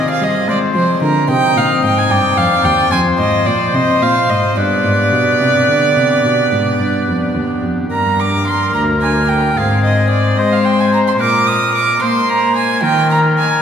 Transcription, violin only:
0.10 F5
0.23 D#5
0.50 D5
0.75 C5
1.03 A#4
1.30 G5
1.57 F5
1.85 G5
1.98 G#5
2.10 G5
2.37 F5
2.64 G5
2.92 G#5
3.19 D#5
3.46 D5
3.74 D#5
4.02 F5
4.29 D#5
4.57 D5
7.92 A#5
8.20 D6
8.47 C6
8.74 A#5
9.01 G#5
9.29 G5
9.57 F5
9.84 D#5
10.10 D5
10.37 D#5
10.52 F5
10.65 G5
10.80 G#5
10.93 A#5
11.08 C6
11.20 D6
11.47 D#6
11.75 D6
12.02 C6
12.29 A#5
12.56 G#5
12.83 G5
13.11 A#5
13.38 G#5

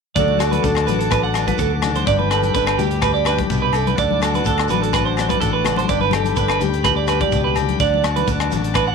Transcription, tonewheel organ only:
0.16 F#5 A5 D6
2.06 G5 B5
3.96 F#5 A5
5.90 G5 B5
7.81 F#5 A5

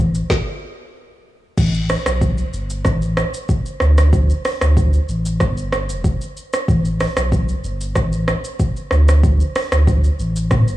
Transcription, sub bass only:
Already playing: A1
1.57 A1
2.06 B1
2.53 G1
2.85 A1
3.81 D2
4.61 D2
5.08 A1
5.41 G1
5.89 E1
6.68 A1
7.17 B1
7.64 G1
7.96 A1
8.91 D2
9.72 D2
10.19 A1
10.51 G1

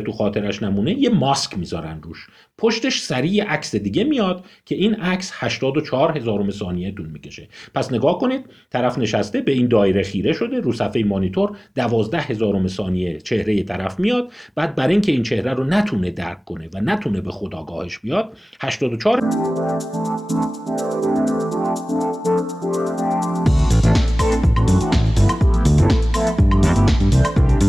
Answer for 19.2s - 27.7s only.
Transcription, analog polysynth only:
Already playing: E3 A3 C4 D4 G4
19.55 E3 A3 C4 D4 G4
19.92 E3 A3 C4 D4 A4
20.29 E3 A3 C4 D4 A4
20.65 E3 A3 C4 D4 G4
21.01 E3 A3 C4 D4 G4
21.50 F3 A3 C4 D4 G4
21.88 F3 A3 C4 D4 A4
22.24 F3 A3 C4 D4 A4
22.61 F3 A3 C4 D4 G4
22.97 F3 A3 C4 D4 G4
23.46 C4 D4 F#4
23.83 E3 A3 C4 D4 A4
24.19 E3 A3 C4 D4 A4
24.56 E3 A3 C4 D4 F#4
24.80 E3 A3 C4 D4 F#4
25.16 F3 A3 B3 E4 B4
25.41 F3 A3 B3 E4 G4
25.78 F3 A3 B3 E4 A4
26.14 F3 A3 B3 E4 A4
26.51 F3 A3 B3 E4 G4
26.75 F3 A3 B3 E4 G4
27.11 E3 A3 C4 D4 C5
27.36 E3 A3 C4 D4 G4

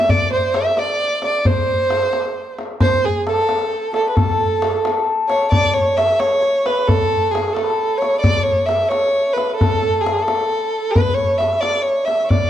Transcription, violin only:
Already playing: E5
0.10 D5
0.32 C5
0.55 E5
0.79 D5
1.24 D5
1.45 C5
2.81 C5
3.05 G#4
3.29 A4
3.94 A4
4.09 B4
4.15 A4
5.28 C#5
5.51 D5
5.73 C#5
5.97 E5
6.19 C#5
6.66 B4
6.87 A4
7.31 G#4
7.53 A4
7.97 C#5
8.20 D5
8.43 C#5
8.66 E5
8.88 C#5
9.33 B4
9.55 A4
10.01 G#4
10.23 A4
10.90 B4
11.14 C#5
11.38 E5
11.61 D5
11.82 C#5
12.05 E5
12.29 D5

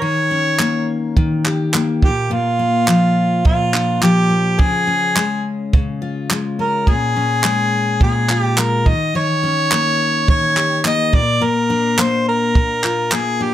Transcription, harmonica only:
0.03 C#5
2.04 G4
2.33 F4
3.46 F4
4.03 G4
4.60 G#4
6.60 A#4
6.88 G#4
8.03 G#4
8.41 G4
8.59 A#4
8.88 D#5
9.16 C#5
10.29 C#5
10.87 D#5
11.15 D5
11.43 A#4
12.00 C5
12.28 A#4
13.13 G#4
13.42 G4

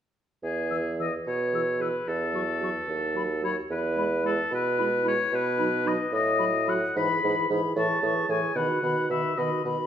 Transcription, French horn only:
0.71 E3
1.00 E3
1.54 E3
1.80 E3
2.33 F#3
2.61 F#3
3.14 F#3
3.43 F#3
3.96 G#3
4.24 G#3
4.80 G#3
5.06 G#3
5.60 F#3
5.86 F#3
6.40 F#3
6.68 F#3
6.97 E3
7.24 E3
7.50 E3
7.76 E3
8.03 E3
8.29 E3
8.56 D#3
8.82 D#3
9.11 D#3
9.38 D#3
9.64 D#3

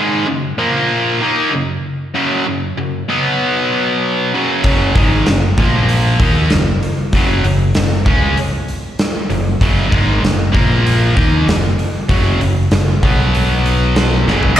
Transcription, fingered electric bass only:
4.64 F#1
4.95 G#1
5.28 F#1
5.58 A#1
6.20 D#2
6.51 F#1
7.12 F#1
7.45 F#1
7.76 F#1
8.06 C#2
9.30 F#1
9.61 F#1
9.92 G#1
10.23 F#1
10.54 A#1
11.17 D#2
11.47 F#1
12.09 F#1
12.40 F#1
12.72 F#1
13.03 B1
14.26 F#1

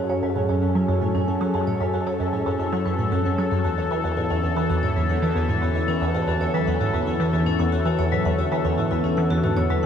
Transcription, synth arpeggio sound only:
0.10 F#3
0.23 F#2
0.36 A2
0.49 F#2
0.62 F#2
0.75 F#3
0.88 F#2
1.01 A2
1.15 F#2
1.28 F#2
1.41 F#3
1.54 F#2
1.67 A2
1.80 F#2
1.94 F#2
2.07 F#3
2.20 F#2
2.33 A2
2.46 F#2
2.59 F#2
2.73 F#3
2.86 F#2
2.99 A2
3.12 F#2
3.25 F#2
3.38 F#3
3.52 F#2
3.65 E2
3.78 E2
3.91 E3
4.04 E2
4.17 G#2
4.30 E2
4.43 E2
4.57 E3
4.70 E2
4.83 G#2
4.96 E2
5.09 E2
5.22 E3
5.36 E2
5.49 G#2
5.62 E2
5.75 E2
5.88 E3
6.01 E2
6.15 G#2
6.27 E2
6.41 E2
6.54 E3
6.67 E2
6.80 G#2
6.93 E2
7.07 E2
7.20 E3
7.33 E2
7.46 G#2
7.59 E2
7.73 E2
7.86 E3
7.99 E2
8.12 G#2
8.25 E2
8.38 E2
8.52 E3
8.65 E2
8.78 G#2
8.91 E2
9.04 E2
9.18 E3
9.31 E2
9.44 G#2
9.57 E2
9.70 E2

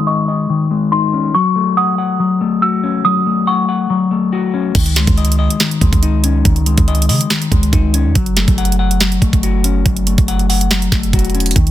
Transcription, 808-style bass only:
4.75 C#2
5.07 C#2
5.81 C#2
5.93 C#2
6.45 C#2
6.78 C#2
7.09 C#3
7.52 C#2
7.73 C#2
8.05 E2
8.15 F#1
8.48 F#1
9.22 F#1
9.33 F#1
9.86 F#1
10.18 F#1
10.92 F#1
11.13 E1
11.56 C#2

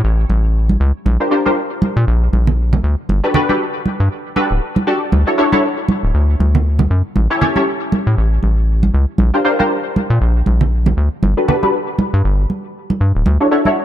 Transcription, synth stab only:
1.20 D4 F4 G4 A#4 C5
1.31 D4 F4 G4 A#4 C5
1.46 D4 F4 G4 A#4 C5
3.23 D4 F#4 G4 A4 B4
3.34 D4 F#4 G4 A4 B4
3.49 D4 F#4 G4 A4 B4
4.36 D4 F#4 G4 A4 B4
4.87 D4 F#4 G4 A4 D5
5.27 D4 E4 F#4 A4 C#5
5.38 D4 E4 F#4 A4 C#5
5.52 D4 E4 F#4 A4 C#5
7.30 C#4 E4 G4 A4 C#5
7.41 C#4 E4 G4 A4 C#5
7.56 C#4 E4 G4 A4 C#5
9.34 D4 F4 G4 A#4 C5
9.45 D4 F4 G4 A#4 C5
9.59 D4 F4 G4 A#4 C5
11.37 D4 F#4 G4 A4 B4
11.48 D4 F#4 G4 A4 B4
11.63 D4 F#4 G4 A4 B4
13.40 D4 E4 F#4 A4 C#5
13.51 D4 E4 F#4 A4 C#5
13.66 D4 E4 F#4 A4 C#5

